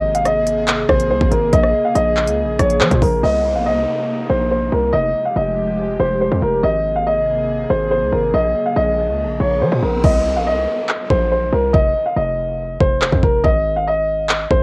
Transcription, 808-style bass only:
0.00 0.85 G#1 loud
0.89 1.12 G#1 loud
1.10 1.20 C2 loud
1.21 1.31 G#1 loud
1.32 1.52 G#1 loud
1.53 1.73 A#1 loud
1.95 2.29 A#1 loud
2.27 2.45 C#2 loud
2.43 2.59 A#1 medium
2.59 2.82 A#1 loud
2.81 2.91 F3 loud
2.91 3.01 A#2 loud
3.02 3.22 A#1 loud
3.23 3.57 C2 loud
3.55 3.73 A#1 medium
3.71 3.86 C2 loud
4.30 4.70 A#1 loud
4.72 4.93 C2 loud
4.93 5.14 F1 loud
5.36 5.97 F1 loud
6.00 6.30 F1 loud
6.32 6.42 F2 loud
6.42 6.63 F1 loud
6.63 7.66 G#1 loud
7.70 8.03 G#1 loud
8.02 8.12 C2 loud
8.12 8.33 G#1 loud
8.34 8.54 A#1 loud
8.76 9.10 A#1 loud
9.08 9.26 C#2 medium
9.24 9.39 A#1 medium
9.40 9.63 A#1 loud
9.61 9.71 F3 loud
9.72 9.82 A#2 loud
9.83 10.03 A#1 loud
10.04 10.37 C2 loud
10.36 10.53 A#1 loud
10.52 10.67 C2 loud
11.10 11.51 A#1 loud
11.53 11.73 C2 loud
11.74 11.95 F1 loud
12.17 12.78 F1 loud
12.80 13.11 F1 loud
13.12 13.23 F2 loud
13.23 13.44 F1 loud
13.44 14.47 G#1 loud
14.51 14.63 G#1 loud

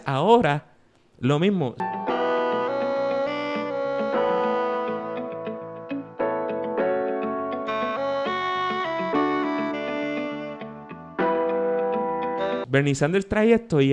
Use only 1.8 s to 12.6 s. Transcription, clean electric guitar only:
1.94 2.02 G3 medium
2.08 2.17 B3 medium
2.38 muted clean electric guitar stroke soft
2.52 2.61 A3 medium
2.82 2.90 B3 medium
2.96 muted clean electric guitar stroke soft
3.11 3.19 B3 medium
3.55 3.63 A3 medium
3.99 4.08 A3 medium
4.14 muted clean electric guitar stroke soft
4.29 4.37 F#3 medium
4.44 4.52 A3 medium
4.73 muted clean electric guitar stroke soft
4.88 4.96 A3 medium
5.17 5.26 B3 medium
5.32 muted clean electric guitar stroke soft
5.47 5.55 A3 medium
5.91 5.99 C#4 medium
6.20 muted clean electric guitar stroke soft
6.50 6.58 A3 medium
6.64 6.72 A3 medium
6.79 6.87 F#3 medium
7.08 muted clean electric guitar stroke soft
7.23 7.31 A3 medium
7.53 7.61 B3 medium
7.67 muted clean electric guitar stroke soft
7.82 7.90 B3 medium
8.26 8.34 A3 medium
8.70 8.78 A3 medium
8.85 muted clean electric guitar stroke soft
8.99 9.08 F#3 medium
9.14 9.23 D4 medium
9.44 muted clean electric guitar stroke soft
9.58 9.67 A3 medium
9.88 9.96 B3 medium
10.03 muted clean electric guitar stroke soft
10.17 10.26 B3 medium
10.61 10.70 A3 medium
10.91 muted clean electric guitar stroke soft
11.20 11.28 F#3 medium
11.35 11.43 G3 medium
11.49 11.58 B3 medium
11.79 muted clean electric guitar stroke soft
11.94 12.02 A3 medium
12.23 12.31 B3 medium
12.38 muted clean electric guitar stroke soft
12.52 12.61 B3 medium

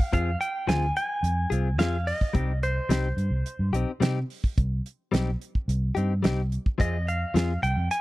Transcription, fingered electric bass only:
0.13 0.35 F2 medium
0.68 0.90 D2 medium
1.23 1.45 F2 loud
1.51 1.78 C2 medium
1.78 2.12 F2 medium
2.21 muted fingered electric bass stroke soft
2.35 2.78 C2 loud
2.89 3.11 C2 medium
3.17 3.28 G2 medium
3.30 3.42 C2 medium
3.59 3.70 G2 medium
3.72 3.84 B1 medium
4.01 4.23 C3 medium
4.58 4.79 C2 medium
5.13 5.35 B1 medium
5.68 5.90 C2 medium
5.96 6.25 G2 medium
6.24 6.57 C2 medium
6.67 muted fingered electric bass stroke soft
6.80 7.23 F2 loud
7.34 7.56 F2 loud
7.63 7.74 C2 medium
7.77 7.87 F2 medium

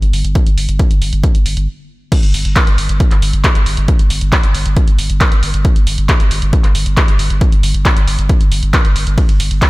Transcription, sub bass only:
0.02 0.12 G1 medium
0.13 0.24 G1 loud
0.24 0.35 G1 medium
0.46 0.57 G1 medium
0.57 0.68 G1 loud
0.68 0.79 G1 medium
0.90 1.01 G1 medium
1.02 1.12 G1 loud
1.13 1.23 G1 medium
1.35 1.45 G1 medium
1.46 1.56 G1 loud
1.57 1.67 G1 medium
2.23 2.33 G1 medium
2.34 2.44 G1 loud
2.45 2.56 G1 medium
2.67 2.77 G1 medium
2.78 2.89 G1 loud
2.89 3.00 G1 medium
3.11 3.21 G1 medium
3.22 3.33 G1 loud
3.33 3.44 G1 medium
3.55 3.66 G1 medium
3.66 3.77 G1 loud
3.77 3.88 G1 medium
4.00 4.10 G1 medium
4.11 4.21 G1 loud
4.22 4.32 G1 medium
4.44 4.54 G1 medium
4.55 4.65 G1 loud
4.66 4.76 G1 medium
4.88 4.98 G1 medium
4.99 5.09 G1 loud
5.10 5.21 G1 medium
5.32 5.42 G1 medium
5.43 5.53 G1 loud
5.54 5.65 G1 medium
5.76 5.86 G1 medium
5.87 5.97 G1 loud
5.98 6.09 G1 medium
6.20 6.30 G1 medium
6.31 6.42 G1 loud
6.42 6.53 G1 medium
6.64 6.74 G1 medium
6.75 6.85 G1 loud
6.86 6.97 G1 medium
7.08 7.18 G1 medium
7.19 7.30 G1 loud
7.30 7.41 G1 medium
7.52 7.62 G1 medium
7.63 7.74 G1 loud
7.74 7.85 G1 medium
7.96 8.07 G1 medium
8.07 8.18 G1 loud
8.18 8.29 G1 medium
8.40 8.51 G1 medium
8.51 8.62 G1 loud
8.63 8.73 G1 medium
8.85 8.95 G1 medium
8.96 9.06 G1 loud
9.07 9.17 G1 medium
9.29 9.39 G1 medium
9.40 9.50 G1 loud
9.51 9.62 G1 medium

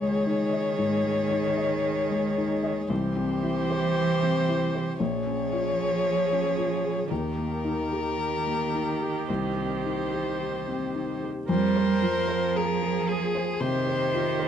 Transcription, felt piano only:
0.00 0.75 C#2 medium
0.00 1.04 G#3 soft
0.00 0.27 D#4 soft
0.00 0.32 D#5 soft
0.27 0.69 D#4 soft
0.53 0.95 D#5 medium
0.79 1.21 G#2 medium
1.04 1.47 G#3 soft
1.31 1.73 D#4 medium
1.57 2.42 D#5 medium
2.11 2.53 G#3 soft
2.38 2.80 D#4 medium
2.63 2.90 D#5 medium
2.90 4.95 C2 medium
3.16 3.59 C4 medium
3.43 3.85 E4 medium
3.70 4.53 C5 medium
4.23 4.64 C4 soft
4.48 4.89 E4 medium
4.75 5.00 C5 medium
5.00 7.06 A#1 medium
5.26 5.68 C#4 soft
5.52 5.94 F4 medium
5.79 6.63 G#4 medium
6.32 6.74 C#4 medium
6.58 7.00 F4 medium
6.85 7.11 G#4 soft
7.11 9.25 D#2 medium
7.38 7.81 A#3 soft
7.64 8.08 D#4 soft
7.93 8.80 G4 soft
8.47 8.90 A#3 soft
8.75 9.18 D#4 soft
9.02 9.29 G4 soft
9.30 11.45 C2 soft
9.57 10.01 C4 soft
9.85 10.29 D#4 soft
10.13 11.00 G4 soft
10.68 11.12 C4 soft
10.95 11.38 D#4 soft
11.23 11.49 G4 soft
11.49 13.57 F2 medium
11.76 12.18 C5 medium
12.02 12.44 F4 medium
12.28 12.71 C5 medium
12.55 12.97 G#4 medium
12.82 13.08 A#4 soft
13.08 13.50 G#4 medium
13.35 13.77 C5 medium
13.60 14.03 C3 medium
13.87 14.29 C5 medium
14.14 14.48 F4 medium
14.40 14.48 C5 medium

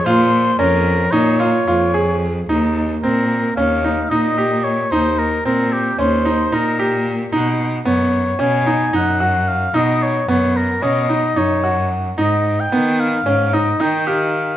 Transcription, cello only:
0.06 0.56 A#2 medium
0.59 1.10 F2 medium
1.12 1.64 A#2 medium
1.67 2.45 F2 medium
2.49 3.01 D#2 medium
3.04 3.55 A#2 medium
3.58 4.09 D#2 medium
4.11 4.88 A#2 medium
4.92 5.43 D#2 medium
5.46 5.96 A#2 medium
5.99 6.50 D#2 medium
6.52 7.29 A#2 medium
7.33 7.84 B2 medium
7.86 8.37 F#2 medium
8.40 8.91 B2 medium
8.94 9.70 F#2 medium
9.75 10.25 B2 medium
10.28 10.79 F#2 medium
10.82 11.34 B2 medium
11.37 12.14 F#2 medium
12.18 12.69 G#2 medium
12.71 13.23 D#3 medium
13.25 13.77 G#2 medium
13.80 14.56 D#3 medium

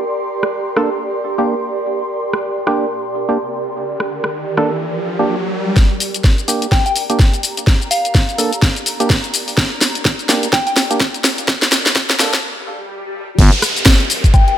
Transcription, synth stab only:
0.76 0.90 A#3 medium
0.76 0.90 D4 medium
0.76 0.90 A4 loud
1.38 1.55 A#3 medium
1.38 1.55 D4 medium
1.38 1.55 G4 loud
2.67 2.86 A#3 medium
2.67 2.86 D4 medium
2.67 2.86 G4 medium
3.29 3.38 A#3 medium
3.29 3.38 D4 medium
3.29 3.38 G4 medium
4.58 4.71 A#3 medium
4.58 4.71 D4 medium
4.58 4.71 A4 loud
5.19 5.36 A#3 medium
5.19 5.36 D4 medium
5.19 5.36 G4 loud
6.48 6.67 A#3 medium
6.48 6.67 D4 medium
6.48 6.67 G4 medium
7.10 7.19 A#3 medium
7.10 7.19 D4 medium
7.10 7.19 G4 loud
8.38 8.52 A#3 loud
8.38 8.52 D4 medium
8.38 8.52 A4 loud
9.00 9.17 A#3 medium
9.00 9.17 D4 medium
9.00 9.17 G4 loud
10.29 10.48 A#3 medium
10.29 10.48 D4 medium
10.29 10.48 G4 medium
10.90 11.00 A#3 medium
10.90 11.00 D4 medium
10.90 11.00 G4 medium
12.19 12.33 A#3 medium
12.19 12.33 D4 medium
12.19 12.32 A4 loud

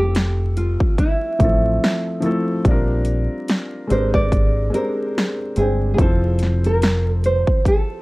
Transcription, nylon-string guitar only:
0.00 0.58 G4 medium
0.57 0.99 F4 medium
0.99 2.20 E4 medium
3.92 4.14 C5 medium
4.15 4.74 D5 loud
4.74 5.58 A#4 loud
5.58 5.93 G#4 medium
5.94 5.99 G#4 medium
6.00 6.66 A4 medium
6.66 7.09 A#4 medium
7.09 7.25 A4 medium
7.26 7.63 C5 medium
7.68 8.01 A4 medium

